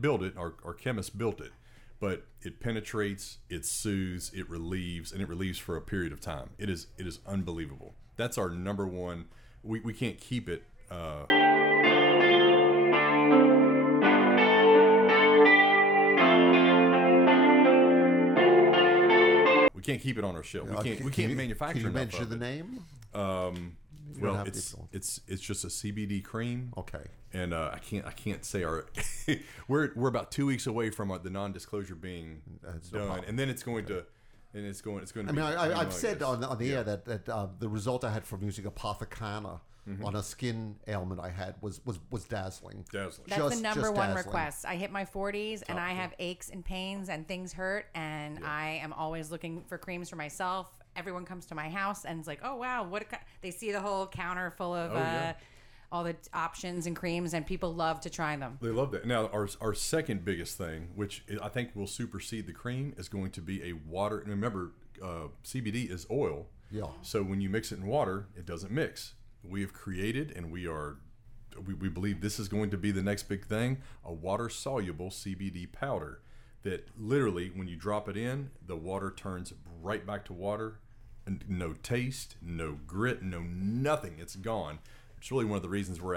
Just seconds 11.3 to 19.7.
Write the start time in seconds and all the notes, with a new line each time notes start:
Already playing: D2 D3 D4 G4
11.84 D2 F4
12.20 F4
12.93 D3 D4
13.31 C4
14.02 G2 D3 B3 D4 F4
14.38 A4
14.75 D4
15.09 D3 A4
15.45 G4
16.17 F2 F3 A3 C4 F4
16.53 F4
16.93 C4
17.27 F3 D4
17.65 C4
18.36 D2 F4
18.73 F4
19.10 A4
19.45 D3 C5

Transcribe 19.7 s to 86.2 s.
we can't keep it on our shelf. We can't. can- we can can't you- manufacture. Can you mention the it. name? Um, well, it's if you want. it's it's just a CBD cream. Okay. And uh, I can't I can't say our we're we're about two weeks away from uh, the non-disclosure being That's done, problem. and then it's going to and it's going. It's going to. I mean, be I, I, I've said on, on the Yeah. air that, that uh, the result I had from using Apothecanna Mm-hmm. on a skin ailment I had was was was dazzling. Dazzling. That's Just- the number one dazzling. request. I hit my 40s and I have aches and pains and things hurt, and I am always looking for creams for myself. Everyone comes to my house and it's like, oh wow, what? A. They see the whole counter full of Oh, yeah. uh, all the options and creams, and people love to try them. They love that. Now, our, our second biggest thing, which I think will supersede the cream, is going to be a water. And remember, uh, CBD is oil. Yeah. So when you mix it in water, it doesn't mix. We have created, and we are, we, we believe this is going to be the next big thing: a water soluble CBD powder. That literally, when you drop it in, the water turns right back to water, and no taste, no grit, no nothing. It's gone. It's really one of the reasons we're